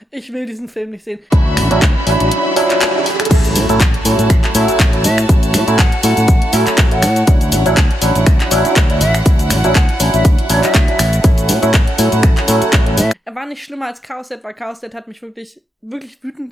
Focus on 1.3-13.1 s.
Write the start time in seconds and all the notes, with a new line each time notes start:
Already playing: F#4 E5, riser
1.32 D2 F#3 C#4 D4 E4 B5, kick, closed hi-hat
1.57 A1, finger snap, open hi-hat
1.70 A1 F#3 C#4 D4 E4, closed hi-hat
1.82 kick, clap, closed hi-hat
2.06 A1 F#3 C#4 D4 E4, open hi-hat
2.20 A1, closed hi-hat
2.31 closed hi-hat
2.56 F#3 C#4 D4 E4, open hi-hat
2.70 clap, closed hi-hat
2.81 clap, closed hi-hat
2.94 F#3 C#4 D4 E4
3.06 open hi-hat
3.20 finger snap, closed hi-hat
3.25 closed hi-hat
3.30 A1 F#3 A3 C#4 E4 F#4 C#5 A5, kick, closed hi-hat, crash, impact, shaker
3.44 closed hi-hat, shaker
3.56 A2, open hi-hat, shaker
3.69 A2 F#3 A3 C#4 E4, closed hi-hat, shaker
3.80 A1, kick, clap, closed hi-hat, shaker
3.94 closed hi-hat
4.05 A2 F#3 A3 C#4 E4, open hi-hat, shaker
4.19 A2, closed hi-hat, shaker
4.30 A1, finger snap, kick, closed hi-hat, shaker
4.44 clap, closed hi-hat
4.54 A2 F#3 A3 C#4 E4, open hi-hat, shaker
4.68 muted fingered electric bass stroke, closed hi-hat, shaker
4.79 A1, kick, clap, closed hi-hat, shaker
4.93 F#3 A3 C#4 E4, closed hi-hat
5.04 A2 E5, open hi-hat, shaker
5.18 finger snap, closed hi-hat, shaker
5.29 A1 F#3 A3 C#4 E4, kick, closed hi-hat, shaker
5.43 closed hi-hat, shaker
5.54 A2, finger snap, open hi-hat, shaker
5.67 A2 F#3 A3 C#4 E4, closed hi-hat, shaker
5.79 A1 F#5, kick, clap, closed hi-hat, shaker
5.92 closed hi-hat
6.03 A2 F#3 A3 C#4 E4 F#5, open hi-hat, shaker
6.17 A2, closed hi-hat, shaker
6.28 A1, kick, closed hi-hat, shaker
6.42 muted fingered electric bass stroke, closed hi-hat
6.53 A2 F#3 A3 C#4 E4, open hi-hat, shaker
6.67 muted fingered electric bass stroke, clap, closed hi-hat, shaker
6.78 A1, kick, clap, closed hi-hat, shaker
6.91 F#3 A3 C#4 E4 F#5, closed hi-hat
7.02 A2, finger snap, open hi-hat, shaker
7.16 closed hi-hat, shaker
7.27 D2 F#3 C#4 D4 E4 F#5, kick, closed hi-hat, shaker
7.41 closed hi-hat, shaker
7.52 A1, open hi-hat, shaker
7.65 A1 F#3 C#4 D4 E4, closed hi-hat, shaker
7.77 D2, kick, clap, closed hi-hat, shaker
7.91 closed hi-hat
8.01 A1 F#3 C#4 D4 E4, open hi-hat, shaker
8.15 A1, closed hi-hat, shaker
8.26 D2, finger snap, kick, closed hi-hat, shaker
8.40 clap, closed hi-hat
8.51 A1 F#3 C#4 D4 E4, open hi-hat, shaker
8.65 muted fingered electric bass stroke, closed hi-hat, shaker
8.76 D2, kick, clap, closed hi-hat, shaker
8.89 F#3 C#4 D4 E4, closed hi-hat
9.01 A1 E5, open hi-hat, shaker
9.15 finger snap, closed hi-hat, shaker
9.25 D2 F#3 C#4 D4 E4, kick, closed hi-hat, shaker
9.39 closed hi-hat, shaker
9.50 A1, finger snap, open hi-hat, shaker
9.64 A1 F#3 C#4 D4 E4, closed hi-hat, shaker
9.75 D2 F#5, kick, clap, closed hi-hat, shaker
9.89 closed hi-hat
10.00 A1 F#3 C#4 D4 E4, open hi-hat, shaker
10.14 A1 E5, closed hi-hat, shaker
10.25 kick, closed hi-hat, shaker
10.39 closed hi-hat
10.49 A1 F#3 C#4 D4 E4 C#5, open hi-hat, shaker
10.63 E5, clap, closed hi-hat, shaker
10.74 D2, kick, clap, closed hi-hat, shaker
10.88 F#3 C#4 D4 E4, closed hi-hat
10.99 A1, finger snap, open hi-hat, shaker
11.13 closed hi-hat, shaker
11.24 A1 F#3 A3 C#4 E4 A4 F#5, kick, closed hi-hat, shaker
11.38 closed hi-hat, shaker
11.49 A2, open hi-hat, shaker
11.62 A2 F#3 A3 C#4 E4, closed hi-hat, shaker
11.74 A1, kick, clap, closed hi-hat, shaker
11.87 closed hi-hat
11.98 A2 F#3 A3 C#4 E4, open hi-hat, shaker
12.12 A2, closed hi-hat, shaker
12.23 A1, finger snap, kick, closed hi-hat, shaker
12.37 clap, closed hi-hat
12.48 A2 F#3 A3 C#4 E4, open hi-hat, shaker
12.62 muted fingered electric bass stroke, closed hi-hat, shaker
12.73 A1, kick, clap, closed hi-hat, shaker
12.86 F#3 A3 C#4 E4, closed hi-hat
12.97 A2 E5, open hi-hat, shaker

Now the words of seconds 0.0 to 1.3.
Ich will diesen Film nicht sehen.